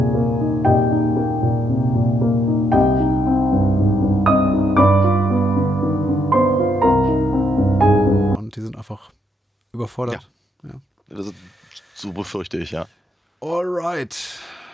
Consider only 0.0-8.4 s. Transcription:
grand piano
Already playing: D#2 A#2 C3 A#3 D#4 G#4 A#4 G5 G#5 A#5
0.14 A#3
0.41 D#4
0.65 A#2 G4 D#5 G5
0.92 D#4
1.16 A#3
1.43 A#2
1.69 C3
1.95 A#2
2.21 A#3
2.48 D#4
2.72 C2 G4 D#5 G5
3.00 D#4
3.27 C4
3.52 G2
3.77 G#2
4.02 G2
4.26 C4 D#5 D#6
4.53 D#4
4.77 G2 D5 B5 D6
5.04 F4
5.30 B3
5.56 D3
5.83 D#3
6.08 D3
6.32 B3 C5 C6
6.59 F4
6.82 C2 A#4 A#5
7.08 D#4
7.33 C4
7.58 G2
7.81 G#2 G#4 G#5
8.07 G2
8.32 C4

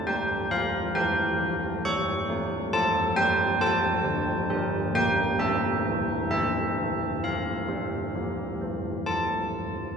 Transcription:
church bells
Already playing: A4
0.07 G3 G5
0.51 F3 F5
0.95 E3 A4 G5
1.40 F3
1.85 G3 C#6
2.29 A3
2.73 F3 A5
3.16 G3 G5
3.61 F3 A4 A5
4.04 D3
4.50 G3 A#4
4.95 A#3 G5
5.39 A3 A4 E5
5.85 E3
6.30 D3 A4 E5
6.76 E3
7.23 F3 F5
7.68 G3
8.15 F3
8.61 E3
9.06 F3 A5

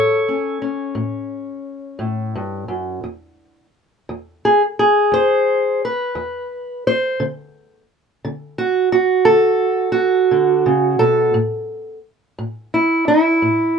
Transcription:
steel-string acoustic guitar
Already playing: A2 A4 C#5
0.28 C#4
0.62 C#4
0.95 A2
1.99 A2
2.36 G2
2.68 F#2
3.04 E2
4.09 E2
4.45 G#4
4.79 G#4
5.12 E2 C5
5.85 B4
6.15 E2
6.87 C5
7.20 D3
8.25 D3
8.58 F#4
8.92 F#4
9.25 D3 A4
9.92 F#4
10.31 D3
10.66 C#3
10.99 B2 A4
11.34 A2
12.39 A2
12.74 E4
13.08 E4
13.42 A2

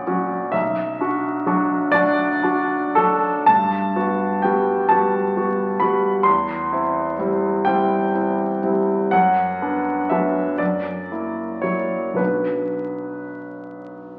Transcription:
grand piano
Already playing: F#3 C#4 F#4 D5
0.07 F#3 C#4 F#4
0.52 B1 E5
1.01 D4 F#4
1.46 F#3 D4 F#4
1.92 F#3 D4 F#4 D5
2.43 D4 F#4
2.95 F#3 D4 F#4 A4
3.46 G2 A5
3.96 B3 F#4
4.42 G3 B3 F#4 G5
4.89 G3 B3 F#4 A5
5.37 B3 F#4
5.80 G3 B3 F#4 B5
6.23 E2 C6
6.72 C4 E4
7.19 G3 C4 E4
7.65 G3 C4 E4 G5
8.14 C4 E4
8.64 G3 C4 E4
9.11 F#2 F#5
9.62 B3 D4
10.10 F#3 B3 D4 E5
10.58 F#2 D5
11.11 A#3 E4
11.62 F#3 A#3 E4 C#5
12.14 B1 F#3 B3 D4 B4

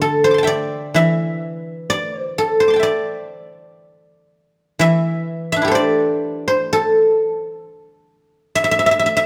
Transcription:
guzheng
Already playing: D3 C5 D5 E5
0.01 A4
0.24 C5
0.31 C6 D6
0.38 A5
0.43 E5 G5
0.47 D5
0.94 E3 E5
1.90 D5
2.19 C5
2.38 A4
2.60 C5
2.68 C6 D6
2.73 G5 A5
2.80 D5 E5
4.79 E3 E5
5.52 E5
5.56 D4
5.62 E4 G4
5.68 A4 C5
5.75 D5
6.48 C5
6.73 A4
8.55 E5
8.64 E5
8.71 E5
8.79 E5
8.86 E5
8.91 E5
8.99 E5
9.06 E5
9.17 E5

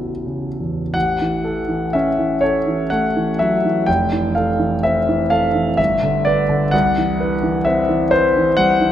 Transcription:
grand piano
Already playing: A1 E2 C#3 B3 E4 F#4
0.25 C#3
0.61 E2
0.94 A1 F#5
1.21 E3
1.44 A4
1.69 E3
1.93 C#4 E5
2.19 E3
2.41 A4 C#5
2.68 E3
2.90 A3 F#5
3.17 E3
3.39 F#3 E5
3.65 E3
3.86 F1 G5
4.13 E3
4.35 A4 F5
4.60 E3
4.83 C4 E5
5.09 E3
5.30 A4 F5
5.55 E3
5.77 G1 E5
6.03 D3
6.25 B4 D5
6.49 D3
6.71 C2 F#5
6.98 E3
7.20 B4
7.43 E3
7.65 C4 E5
7.89 E3
8.11 B4 C5
8.37 E3
8.57 G3 F#5
8.81 E3

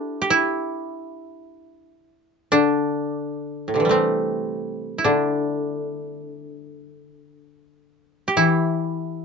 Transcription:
koto
Already playing: D4 E4 G4 A4 C5 D5 E5
0.22 G4
0.30 E4
2.52 D3 D4
3.68 A2
3.74 C3 D3
3.80 E3
3.85 G3
3.89 A3 C4
4.98 E4
5.04 D3 D4
8.28 G4
8.37 E3 E4

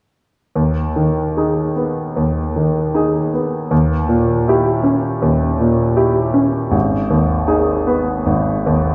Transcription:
grand piano
0.55 D#2
0.96 D#3
1.37 D#4 G#4
1.76 B3
2.16 D#2
2.56 D#3
2.94 D#4 G#4
3.34 B3
3.71 D#2
4.09 A#2
4.48 E4 G4
4.83 C#4
5.22 D#2
5.60 A#2
5.96 E4 G4
6.34 C#4
6.71 G#1
7.10 D#2
7.48 D#4 G#4
7.87 B3
8.26 G#1
8.66 D#2

